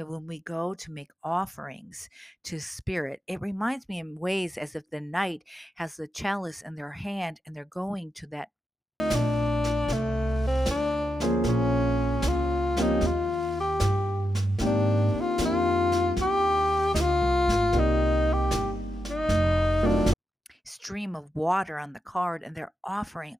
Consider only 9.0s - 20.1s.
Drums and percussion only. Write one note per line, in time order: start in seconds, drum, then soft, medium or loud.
9.10 snare medium
9.10 hi-hat pedal medium
9.64 snare soft
9.88 brush sweep soft
9.88 snare soft
10.66 snare medium
10.66 hi-hat pedal soft
11.20 snare soft
11.44 brush sweep soft
11.44 snare soft
12.22 snare medium
12.22 hi-hat pedal soft
12.76 snare soft
13.01 brush sweep soft
13.01 snare soft
13.80 snare medium
13.80 hi-hat pedal soft
14.35 snare soft
14.59 brush sweep soft
14.59 snare soft
15.38 snare medium
15.38 hi-hat pedal medium
15.92 snare soft
16.16 brush sweep soft
16.16 snare soft
16.95 snare medium
16.95 hi-hat pedal medium
17.49 snare soft
17.73 brush sweep soft
17.73 snare soft
18.51 snare medium
18.51 hi-hat pedal medium
19.05 snare soft
19.29 brush sweep soft
19.29 snare soft
20.06 snare medium
20.06 hi-hat pedal medium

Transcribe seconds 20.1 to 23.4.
stream of water on the card and they're offering